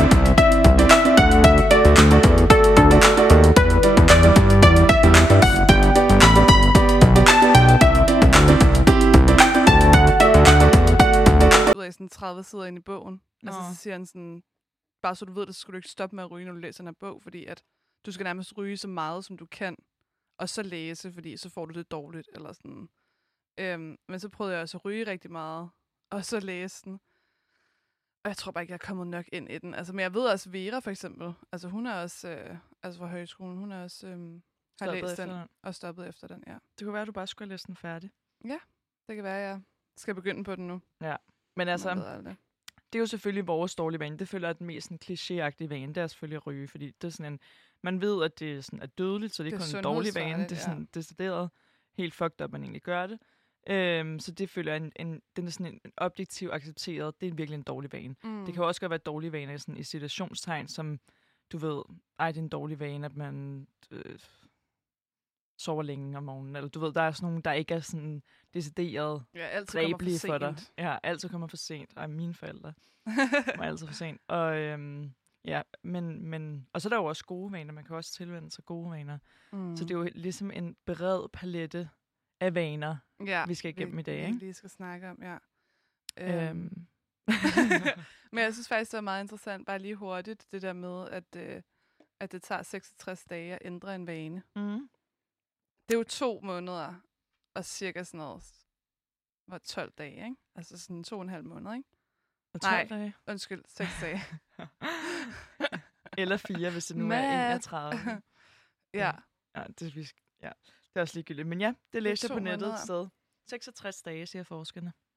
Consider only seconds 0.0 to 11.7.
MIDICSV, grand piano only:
0, 0, Header, 1, 2, 480
1, 0, Start_track
1, 0, Tempo, 530973
1, 1303, Time_signature, 4, 2, 24, 8
1, 10604, End_track
2, 0, Start_track
2, 0, Title_t, "Grand piano"
2, 0, Program_c, 0, 0
2, 0, Note_on_c, 0, 60, 81
2, 0, Note_on_c, 0, 64, 71
2, 0, Note_on_c, 0, 74, 83
2, 230, Note_off_c, 0, 60, 0
2, 231, Note_off_c, 0, 64, 0
2, 232, Note_off_c, 0, 74, 0
2, 342, Note_on_c, 0, 60, 76
2, 344, Note_on_c, 0, 64, 67
2, 348, Note_on_c, 0, 74, 82
2, 583, Note_off_c, 0, 60, 0
2, 584, Note_off_c, 0, 64, 0
2, 586, Note_off_c, 0, 74, 0
2, 708, Note_on_c, 0, 60, 76
2, 709, Note_on_c, 0, 64, 72
2, 713, Note_on_c, 0, 74, 86
2, 865, Note_off_c, 0, 60, 0
2, 865, Note_off_c, 0, 64, 0
2, 867, Note_off_c, 0, 74, 0
2, 946, Note_on_c, 0, 60, 76
2, 950, Note_on_c, 0, 64, 69
2, 950, Note_on_c, 0, 74, 87
2, 1050, Note_off_c, 0, 74, 0
2, 1060, Note_off_c, 0, 60, 0
2, 1060, Note_on_c, 0, 57, 77
2, 1061, Note_on_c, 0, 66, 73
2, 1063, Note_off_c, 0, 64, 0
2, 1451, Note_off_c, 0, 57, 0
2, 1451, Note_off_c, 0, 66, 0
2, 1542, Note_on_c, 0, 57, 76
2, 1544, Note_on_c, 0, 66, 75
2, 1546, Note_on_c, 0, 74, 88
2, 1783, Note_off_c, 0, 57, 0
2, 1784, Note_off_c, 0, 66, 0
2, 1785, Note_off_c, 0, 74, 0
2, 1909, Note_on_c, 0, 57, 78
2, 1911, Note_on_c, 0, 66, 71
2, 1913, Note_on_c, 0, 74, 83
2, 2150, Note_off_c, 0, 57, 0
2, 2151, Note_off_c, 0, 66, 0
2, 2152, Note_off_c, 0, 74, 0
2, 2262, Note_on_c, 0, 57, 74
2, 2265, Note_on_c, 0, 66, 69
2, 2268, Note_on_c, 0, 74, 84
2, 2503, Note_off_c, 0, 57, 0
2, 2504, Note_off_c, 0, 66, 0
2, 2506, Note_off_c, 0, 74, 0
2, 2628, Note_on_c, 0, 57, 78
2, 2629, Note_on_c, 0, 66, 69
2, 2632, Note_on_c, 0, 74, 83
2, 2785, Note_off_c, 0, 57, 0
2, 2785, Note_off_c, 0, 66, 0
2, 2786, Note_off_c, 0, 74, 0
2, 2866, Note_on_c, 0, 57, 75
2, 2868, Note_on_c, 0, 66, 69
2, 2871, Note_on_c, 0, 74, 85
2, 3109, Note_off_c, 0, 57, 0
2, 3110, Note_off_c, 0, 66, 0
2, 3111, Note_off_c, 0, 74, 0
2, 3221, Note_on_c, 0, 55, 78
2, 3224, Note_on_c, 0, 64, 73
2, 3226, Note_on_c, 0, 74, 85
2, 3387, Note_off_c, 0, 55, 0
2, 3388, Note_off_c, 0, 64, 0
2, 3389, Note_off_c, 0, 74, 0
2, 3461, Note_on_c, 0, 55, 78
2, 3464, Note_on_c, 0, 64, 72
2, 3466, Note_on_c, 0, 74, 85
2, 3703, Note_off_c, 0, 55, 0
2, 3704, Note_off_c, 0, 64, 0
2, 3705, Note_off_c, 0, 74, 0
2, 3829, Note_on_c, 0, 55, 82
2, 3831, Note_on_c, 0, 64, 70
2, 3833, Note_on_c, 0, 74, 91
2, 4070, Note_off_c, 0, 55, 0
2, 4071, Note_off_c, 0, 64, 0
2, 4072, Note_off_c, 0, 74, 0
2, 4182, Note_on_c, 0, 55, 72
2, 4185, Note_on_c, 0, 64, 68
2, 4185, Note_on_c, 0, 74, 81
2, 4423, Note_off_c, 0, 55, 0
2, 4424, Note_off_c, 0, 64, 0
2, 4425, Note_off_c, 0, 74, 0
2, 4547, Note_on_c, 0, 55, 78
2, 4551, Note_on_c, 0, 64, 67
2, 4553, Note_on_c, 0, 67, 80
2, 4704, Note_off_c, 0, 55, 0
2, 4706, Note_off_c, 0, 64, 0
2, 4707, Note_off_c, 0, 67, 0
2, 4788, Note_on_c, 0, 55, 76
2, 4792, Note_on_c, 0, 64, 70
2, 4793, Note_on_c, 0, 74, 84
2, 5030, Note_off_c, 0, 55, 0
2, 5031, Note_off_c, 0, 64, 0
2, 5032, Note_off_c, 0, 74, 0
2, 5142, Note_on_c, 0, 59, 76
2, 5144, Note_on_c, 0, 67, 67
2, 5147, Note_on_c, 0, 74, 86
2, 5307, Note_off_c, 0, 59, 0
2, 5309, Note_off_c, 0, 67, 0
2, 5310, Note_off_c, 0, 74, 0
2, 5380, Note_on_c, 0, 59, 73
2, 5382, Note_on_c, 0, 67, 70
2, 5383, Note_on_c, 0, 74, 85
2, 5622, Note_off_c, 0, 59, 0
2, 5623, Note_off_c, 0, 67, 0
2, 5623, Note_off_c, 0, 74, 0
2, 5745, Note_on_c, 0, 59, 77
2, 5748, Note_on_c, 0, 67, 71
2, 5750, Note_on_c, 0, 74, 84
2, 5988, Note_off_c, 0, 59, 0
2, 5990, Note_off_c, 0, 67, 0
2, 5991, Note_off_c, 0, 74, 0
2, 6100, Note_on_c, 0, 59, 77
2, 6103, Note_on_c, 0, 67, 69
2, 6105, Note_on_c, 0, 74, 84
2, 6342, Note_off_c, 0, 59, 0
2, 6344, Note_off_c, 0, 67, 0
2, 6344, Note_off_c, 0, 74, 0
2, 6466, Note_on_c, 0, 59, 75
2, 6469, Note_on_c, 0, 67, 71
2, 6470, Note_on_c, 0, 74, 85
2, 6624, Note_off_c, 0, 59, 0
2, 6625, Note_off_c, 0, 67, 0
2, 6626, Note_off_c, 0, 74, 0
2, 6704, Note_on_c, 0, 59, 77
2, 6706, Note_on_c, 0, 67, 71
2, 6709, Note_on_c, 0, 74, 81
2, 6948, Note_off_c, 0, 59, 0
2, 6949, Note_off_c, 0, 67, 0
2, 6950, Note_off_c, 0, 74, 0
2, 7058, Note_on_c, 0, 60, 76
2, 7061, Note_on_c, 0, 64, 70
2, 7062, Note_on_c, 0, 74, 84
2, 7226, Note_off_c, 0, 60, 0
2, 7227, Note_off_c, 0, 64, 0
2, 7228, Note_off_c, 0, 74, 0
2, 7299, Note_on_c, 0, 60, 77
2, 7302, Note_on_c, 0, 64, 72
2, 7303, Note_on_c, 0, 74, 85
2, 7542, Note_off_c, 0, 60, 0
2, 7543, Note_off_c, 0, 64, 0
2, 7544, Note_off_c, 0, 74, 0
2, 7667, Note_on_c, 0, 60, 96
2, 7670, Note_on_c, 0, 64, 88
2, 7672, Note_on_c, 0, 74, 101
2, 7909, Note_off_c, 0, 60, 0
2, 7911, Note_off_c, 0, 64, 0
2, 7911, Note_off_c, 0, 74, 0
2, 8018, Note_on_c, 0, 60, 87
2, 8020, Note_on_c, 0, 64, 83
2, 8022, Note_on_c, 0, 67, 99
2, 8261, Note_off_c, 0, 60, 0
2, 8262, Note_off_c, 0, 64, 0
2, 8263, Note_off_c, 0, 67, 0
2, 8386, Note_on_c, 0, 60, 77
2, 8388, Note_on_c, 0, 64, 73
2, 8390, Note_on_c, 0, 74, 84
2, 8544, Note_off_c, 0, 60, 0
2, 8545, Note_off_c, 0, 64, 0
2, 8546, Note_off_c, 0, 74, 0
2, 8626, Note_on_c, 0, 60, 76
2, 8629, Note_on_c, 0, 64, 73
2, 8631, Note_on_c, 0, 74, 84
2, 8727, Note_off_c, 0, 74, 0
2, 8737, Note_on_c, 0, 57, 77
2, 8738, Note_on_c, 0, 66, 72
2, 8741, Note_off_c, 0, 60, 0
2, 8741, Note_on_c, 0, 74, 87
2, 8742, Note_off_c, 0, 64, 0
2, 9129, Note_off_c, 0, 57, 0
2, 9130, Note_off_c, 0, 66, 0
2, 9131, Note_off_c, 0, 74, 0
2, 9220, Note_on_c, 0, 57, 80
2, 9222, Note_on_c, 0, 66, 74
2, 9224, Note_on_c, 0, 74, 83
2, 9462, Note_off_c, 0, 57, 0
2, 9463, Note_off_c, 0, 66, 0
2, 9464, Note_off_c, 0, 74, 0
2, 9585, Note_on_c, 0, 57, 80
2, 9588, Note_on_c, 0, 66, 74
2, 9590, Note_on_c, 0, 74, 91
2, 9828, Note_off_c, 0, 57, 0
2, 9830, Note_off_c, 0, 66, 0
2, 9831, Note_off_c, 0, 74, 0
2, 9938, Note_on_c, 0, 57, 73
2, 9940, Note_on_c, 0, 66, 69
2, 9942, Note_on_c, 0, 74, 82
2, 10181, Note_off_c, 0, 57, 0
2, 10182, Note_off_c, 0, 66, 0
2, 10183, Note_off_c, 0, 74, 0
2, 10307, Note_on_c, 0, 57, 73
2, 10309, Note_on_c, 0, 66, 69
2, 10312, Note_on_c, 0, 74, 84
2, 10464, Note_off_c, 0, 57, 0
2, 10465, Note_off_c, 0, 66, 0
2, 10467, Note_off_c, 0, 74, 0
2, 10545, Note_on_c, 0, 57, 73
2, 10548, Note_on_c, 0, 66, 72
2, 10551, Note_on_c, 0, 74, 88
2, 10604, Note_off_c, 0, 57, 0
2, 10604, Note_off_c, 0, 66, 0
2, 10604, Note_off_c, 0, 74, 0
2, 10604, End_track
0, 0, End_of_file